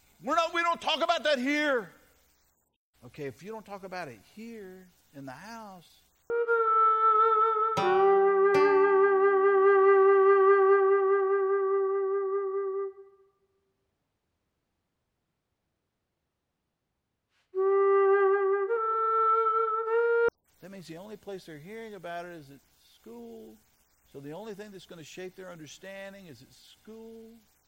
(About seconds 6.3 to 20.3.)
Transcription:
6.30 A#4
6.46 A#4
6.58 A4
7.77 G3
7.81 F#4
7.98 G4
8.54 D4
17.54 G4
18.68 A#4
18.76 A4
19.84 A#4

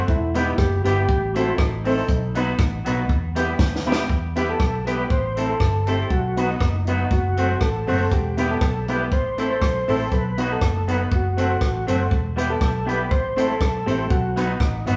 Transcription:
0.08 E1 E4, kick
0.34 G3 B3 D#4 E4 G4 B4, closed hi-hat
0.58 F#1 G4, kick, cross-stick
0.84 G1 G3 B3 E4 G4 B4, closed hi-hat
1.09 A1, kick
1.35 A3 C4 E4 F#4 A4 C5, closed hi-hat
1.58 A1 D#4, kick, cross-stick
1.84 A3 C4 E4 A4 C5, open hi-hat
2.08 B1, kick, hi-hat pedal
2.35 F#3 B3 D#4 F#4 B4, closed hi-hat
2.59 A1, kick, cross-stick
2.85 B1 F#3 B3 D#4 F#4 B4, closed hi-hat
3.09 E2, kick
3.35 G3 B3 E4 G4 B4, closed hi-hat
3.59 D#2, kick, snare
3.76 snare
3.86 G3 B3 E4 G4 B4
3.92 snare
4.09 E2, kick
4.36 G3 B3 E4 G4 B4, closed hi-hat
4.50 A4
4.60 B1, muted clean electric guitar stroke, kick, cross-stick
4.86 G3 B3 E4 G4 B4, closed hi-hat
5.10 A1 C5, kick
5.37 A3 C4 E4 A4 C5, closed hi-hat
5.50 A4
5.60 G1, kick, cross-stick
5.87 A3 C4 E4 G4 A4 C5, closed hi-hat
6.10 B1 F#4, kick
6.37 F#3 B3 D#4 F#4 B4, closed hi-hat
6.49 D#4
6.60 F#1, muted clean electric guitar stroke, kick, cross-stick
6.87 F#3 B3 D#4 F#4 B4, closed hi-hat
7.11 F#1 F#4, kick
7.37 F#3 A3 C4 F#4 A4 C5, closed hi-hat
7.61 A1 A4, kick, cross-stick
7.87 F#1 F#3 A3 C4 F#4 A4 C5, open hi-hat
8.11 E1 G4, kick, hi-hat pedal
8.37 G3 B3 E4 G4 B4, closed hi-hat
8.51 A4
8.61 B1, muted clean electric guitar stroke, kick, cross-stick
8.88 G3 B3 E4 G4 B4, closed hi-hat
9.12 A1 C5, kick
9.38 A3 C4 E4 A4 C5, closed hi-hat
9.51 C5
9.61 B1, kick, cross-stick
9.88 A1 A3 C4 E4 A4 C5, open hi-hat
10.12 B1 B4, kick, hi-hat pedal
10.37 F#3 B3 D#4 F#4 B4, closed hi-hat
10.52 A4
10.61 F#1, muted clean electric guitar stroke, kick, cross-stick
10.88 F#3 B3 D#4 F#4 B4, closed hi-hat
11.12 F#1 F#4, kick
11.37 F#3 A3 C4 F#4 A4 C5, closed hi-hat
11.61 A1, kick, cross-stick
11.87 F#1 F#3 A3 C4 F#4 A4 C5, closed hi-hat
12.11 E1, kick
12.36 G3 B3 E4 G4 B4, closed hi-hat
12.50 A4
12.60 B1, muted clean electric guitar stroke, kick, cross-stick
12.86 G3 B3 E4 G4 B4, closed hi-hat
13.11 A1 C5, kick
13.36 A3 C4 E4 A4 C5, closed hi-hat
13.48 A4
13.61 B1, kick, cross-stick
13.86 A1 A3 C4 E4 G4 A4 C5, closed hi-hat
14.10 B1 F#4, kick
14.36 F#3 B3 D#4 F#4 B4, closed hi-hat
14.48 D#4
14.60 A1, muted clean electric guitar stroke, kick, cross-stick
14.86 G1 F#3 B3 D#4 F#4 B4, closed hi-hat

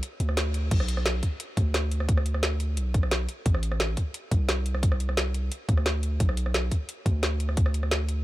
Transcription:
0.03 closed hi-hat
0.20 D2, closed hi-hat
0.29 cross-stick
0.37 snare, closed hi-hat
0.54 closed hi-hat
0.71 B1, kick, closed hi-hat, crash
0.80 cross-stick
0.88 closed hi-hat
0.97 cross-stick
1.06 snare, closed hi-hat
1.23 kick, closed hi-hat
1.40 closed hi-hat
1.57 D2, kick, closed hi-hat
1.74 snare, closed hi-hat
1.92 closed hi-hat
2.00 cross-stick
2.09 kick, closed hi-hat
2.17 cross-stick
2.26 closed hi-hat
2.34 cross-stick
2.43 snare, closed hi-hat
2.60 closed hi-hat
2.77 B1, closed hi-hat
2.94 kick, closed hi-hat
3.03 cross-stick
3.11 snare, closed hi-hat
3.29 closed hi-hat
3.46 A1, kick, closed hi-hat
3.54 cross-stick
3.63 closed hi-hat
3.72 cross-stick
3.80 snare, closed hi-hat
3.97 kick, closed hi-hat
4.14 closed hi-hat
4.31 C2, kick, closed hi-hat
4.49 snare, closed hi-hat
4.66 closed hi-hat
4.75 cross-stick
4.83 kick, closed hi-hat
4.92 cross-stick
5.00 closed hi-hat
5.09 cross-stick
5.17 snare, closed hi-hat
5.34 closed hi-hat
5.52 closed hi-hat
5.69 D2, kick, closed hi-hat
5.77 cross-stick
5.86 snare, closed hi-hat
6.03 closed hi-hat
6.20 B1, kick, closed hi-hat
6.29 cross-stick
6.37 closed hi-hat
6.46 cross-stick
6.54 snare, closed hi-hat
6.71 kick, closed hi-hat
6.89 closed hi-hat
7.06 D2, kick, closed hi-hat
7.23 snare, closed hi-hat
7.40 closed hi-hat
7.49 cross-stick
7.57 kick, closed hi-hat
7.66 cross-stick
7.74 closed hi-hat
7.83 cross-stick
7.91 snare, closed hi-hat
8.09 closed hi-hat

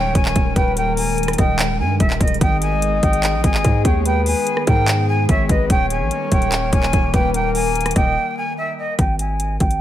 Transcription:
Already playing: D#1 D#3 G3 G#3 A#4 C#5 G5
0.15 D#1 G#5, kick, closed hi-hat
0.25 clap
0.36 D#1, kick, closed hi-hat
0.56 D#1 B4 G5, kick, closed hi-hat
0.77 A#4 G5, closed hi-hat
0.97 G#5, open hi-hat
1.18 closed hi-hat
1.23 closed hi-hat
1.28 cross-stick, closed hi-hat
1.33 closed hi-hat
1.38 D#1 D#5 G5, kick, cross-stick, closed hi-hat
1.59 clap, closed hi-hat
1.79 G2 G#5
2.00 D#1 E5, kick, closed hi-hat
2.10 clap
2.21 D#1 D#5, kick, closed hi-hat
2.28 closed hi-hat
2.34 closed hi-hat
2.41 G#1 B3 G#4 D#5 G5, kick, closed hi-hat
2.62 G#5, closed hi-hat
2.82 closed hi-hat
3.02 G#1 G5, kick, closed hi-hat
3.13 closed hi-hat
3.23 clap, closed hi-hat
3.34 A#1
3.44 G#1 G#5, kick, closed hi-hat
3.54 clap
3.64 G#2, kick, closed hi-hat
3.85 D#2 C#5 G5, kick, closed hi-hat
4.06 B4 G5, closed hi-hat
4.26 G#5, open hi-hat
4.47 closed hi-hat
4.57 cross-stick
4.67 G#2 A#4 G5, kick, closed hi-hat
4.88 clap, closed hi-hat
5.08 G#5
5.29 G#1 C#5 E5, kick, closed hi-hat
5.49 G#1 B4 D#5, kick, closed hi-hat
5.70 D#1 D#3 G3 A#3 A#4 C#5 G5, kick, closed hi-hat
5.90 G#5, closed hi-hat
6.01 A#1
6.11 closed hi-hat
6.32 D#1 G5, kick, closed hi-hat
6.42 closed hi-hat
6.52 clap, closed hi-hat
6.73 D#1 G#5, kick, closed hi-hat
6.83 clap
6.93 D#1, kick, closed hi-hat
7.14 D#1 B4 G5, kick, closed hi-hat
7.34 A#4 G5, closed hi-hat
7.55 G#5, open hi-hat
7.75 closed hi-hat
7.81 closed hi-hat
7.86 cross-stick, closed hi-hat
7.91 closed hi-hat
7.96 D#1 D#5 G5, kick, cross-stick, closed hi-hat
8.37 G#5
8.57 E5
8.78 D#5
8.99 G#1 G5, kick, closed hi-hat
9.19 G#5, closed hi-hat
9.40 closed hi-hat
9.59 G#1 G5, kick, closed hi-hat
9.71 closed hi-hat

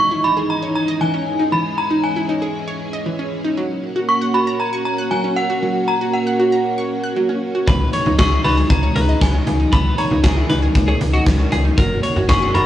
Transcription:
Already playing: E3 G#3 C#4 D#4 G#4
0.00 C#6
0.11 E4
0.24 D#4 B5
0.37 G#4
0.50 A#5
0.63 C#5
0.75 A#5
0.88 D#5
1.01 E3 G#5
1.14 C#4
1.39 D#4
1.52 E3 E4 B5
1.78 A#5
1.91 D#4
2.04 G#5
2.16 E4
2.29 D#4
2.42 G#4
2.68 C#5
2.93 D#5
3.06 E3
3.19 C#4
3.45 D#4
3.57 F#3 A#3 F#4
3.96 F#4
4.09 C#6
4.21 F#5
4.34 F#4 B5
4.47 A#5
4.60 A#5
4.73 C#6
4.85 A#5
4.98 F#6
5.11 F#3 G#5
5.24 C#4
5.36 F#5
5.50 F#4
5.63 F#3
5.88 A#5
6.01 F#4
6.13 F#5
6.27 F#5
6.40 F#4
6.52 A#5
6.78 C#6
7.04 F#6
7.16 F#3
7.29 C#4
7.55 F#4
7.67 C#2 E3 G#3 D#4 G#4 B4, kick, closed hi-hat
7.93 C#5, closed hi-hat
8.06 C#2 D#4
8.19 C#2 G#4 C#6, kick, snare, closed hi-hat
8.32 E4
8.44 C#2 D#4 B4 B5, open hi-hat
8.57 G#4
8.70 C#2 A#5, kick, closed hi-hat
8.83 C#5
8.96 C#2 B4, closed hi-hat
9.09 D#5
9.21 C#2 E3 G#5, kick, snare, closed hi-hat
9.34 C#4
9.47 C#2, closed hi-hat
9.60 D#4
9.73 C#2 E3 A#4 B4 B5, kick, closed hi-hat
9.98 C#5 A#5, closed hi-hat
10.11 C#2 D#4
10.24 C#2 G#4 G#5, kick, snare, closed hi-hat
10.37 E4
10.49 C#2 D#4 B4, closed hi-hat
10.62 G#4
10.75 C#2, kick, closed hi-hat
10.88 G#4 C#5
11.01 C#2, closed hi-hat
11.14 F#4 D#5
11.26 C#2 E3, kick, snare, closed hi-hat
11.39 C#4
11.52 C#2 G#4, closed hi-hat
11.65 D#4
11.78 F#1 F#3 A#3 C#4 F#4 A#4, kick, closed hi-hat
12.03 C#5, closed hi-hat
12.16 F#1 F#4
12.29 F#1 G#4 C#6, kick, snare, closed hi-hat
12.42 F#5
12.54 F#1 F#4 A#4 B5, closed hi-hat

